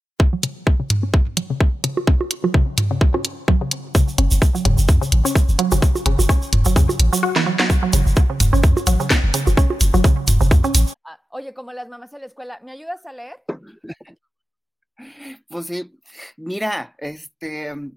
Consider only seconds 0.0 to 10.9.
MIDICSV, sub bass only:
0, 0, Header, 1, 2, 480
1, 0, Start_track
1, 0, Key_signature, 3, "minor"
1, 0, Tempo, 468750
1, 205, Time_signature, 4, 2, 24, 8
1, 11211, End_track
2, 0, Start_track
2, 0, Title_t, "Sub bass"
2, 0, Program_c, 0, 38
2, 4285, Note_on_c, 0, 30, 90
2, 4388, Note_off_c, 0, 30, 0
2, 4419, Note_on_c, 0, 30, 84
2, 4501, Note_off_c, 0, 30, 0
2, 4763, Note_on_c, 0, 28, 99
2, 4868, Note_off_c, 0, 28, 0
2, 4898, Note_on_c, 0, 30, 84
2, 5004, Note_on_c, 0, 42, 85
2, 5019, Note_off_c, 0, 30, 0
2, 5108, Note_off_c, 0, 42, 0
2, 5244, Note_on_c, 0, 33, 82
2, 5348, Note_off_c, 0, 33, 0
2, 5618, Note_on_c, 0, 30, 92
2, 5700, Note_off_c, 0, 30, 0
2, 5858, Note_on_c, 0, 30, 84
2, 5940, Note_off_c, 0, 30, 0
2, 6204, Note_on_c, 0, 30, 90
2, 6308, Note_off_c, 0, 30, 0
2, 6337, Note_on_c, 0, 30, 81
2, 6420, Note_off_c, 0, 30, 0
2, 6684, Note_on_c, 0, 28, 100
2, 6788, Note_off_c, 0, 28, 0
2, 6818, Note_on_c, 0, 30, 86
2, 6923, Note_on_c, 0, 42, 85
2, 6938, Note_off_c, 0, 30, 0
2, 7028, Note_off_c, 0, 42, 0
2, 7162, Note_on_c, 0, 33, 89
2, 7267, Note_off_c, 0, 33, 0
2, 8123, Note_on_c, 0, 30, 96
2, 8228, Note_off_c, 0, 30, 0
2, 8256, Note_on_c, 0, 30, 80
2, 8339, Note_off_c, 0, 30, 0
2, 8603, Note_on_c, 0, 28, 97
2, 8708, Note_off_c, 0, 28, 0
2, 8737, Note_on_c, 0, 30, 87
2, 8843, Note_on_c, 0, 42, 85
2, 8859, Note_off_c, 0, 30, 0
2, 8948, Note_off_c, 0, 42, 0
2, 9083, Note_on_c, 0, 33, 86
2, 9188, Note_off_c, 0, 33, 0
2, 9457, Note_on_c, 0, 30, 91
2, 9540, Note_off_c, 0, 30, 0
2, 9697, Note_on_c, 0, 30, 85
2, 9780, Note_off_c, 0, 30, 0
2, 10044, Note_on_c, 0, 30, 96
2, 10148, Note_off_c, 0, 30, 0
2, 10178, Note_on_c, 0, 30, 85
2, 10260, Note_off_c, 0, 30, 0
2, 10524, Note_on_c, 0, 28, 102
2, 10628, Note_off_c, 0, 28, 0
2, 10658, Note_on_c, 0, 30, 83
2, 10764, Note_on_c, 0, 42, 85
2, 10779, Note_off_c, 0, 30, 0
2, 10868, Note_off_c, 0, 42, 0
2, 11004, Note_on_c, 0, 33, 86
2, 11108, Note_off_c, 0, 33, 0
2, 11211, End_track
0, 0, End_of_file